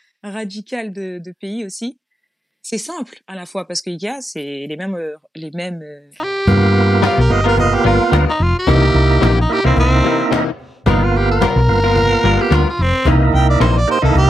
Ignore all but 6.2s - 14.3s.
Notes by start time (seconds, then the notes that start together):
6.24 G4
6.47 G2 A#3 B3 F4, cajon bass
6.74 cajon slap
7.02 G3 B3 F4 A#4 F5, cajon slap
7.18 B1 A#4
7.29 G1 A#3 B3 F4 D#5
7.44 A#3 B3 F4 A#4
7.48 A#4
7.58 D#5, cajon bass, cajon slap
7.74 G4
7.84 G1 G3 B3 F4 A#4, cajon slap
8.12 D2 G3 B3 F4 A#4, cajon slap
8.30 D#4
8.40 F1 F4, cajon slap
8.59 G4
8.67 C2 C3 E3 A#3 D#4 E4, cajon bass
8.94 C2
9.21 A#1 C3 E3 A#3 D#4, cajon slap
9.41 D#4
9.49 A#3 D#4 E4 G4, cajon slap
9.64 C2 E3 A#3 C4 D#4 E4
9.77 C2 C4, cajon bass
10.04 C3 E3 A#3 D#4
10.31 C3 E3 A#3 D#4, cajon slap
10.59 cajon slap
10.86 G1 G3 A#3 B3 D#4 F4 A#4, cajon bass
11.04 F4
11.13 G4, cajon slap
11.32 A#4
11.41 G3 B3 F4 A#4, cajon bass, cajon slap
11.56 B1
11.68 G1 A#3 B3 F4, cajon slap
11.83 A#3 B3 F4 A#4
11.96 cajon bass, cajon slap
12.23 G1 G3 B3 F4 A#4, cajon slap
12.41 G4
12.50 D2 G3 B3 F4 A#4, cajon slap
12.55 F4
12.69 F4
12.78 F1, cajon slap
12.82 C4
13.05 C2 C3 E3 A#3 D#4 E4, cajon bass
13.32 C2 G5, cajon slap
13.50 D5
13.60 A#1 C3 E3 A#3 D#4 C5, cajon slap
13.77 D5
13.87 A#3 D#4 G4 C5, cajon slap
14.02 C2 E3 A#3 D#4 E4 A4
14.15 C2 G4, cajon bass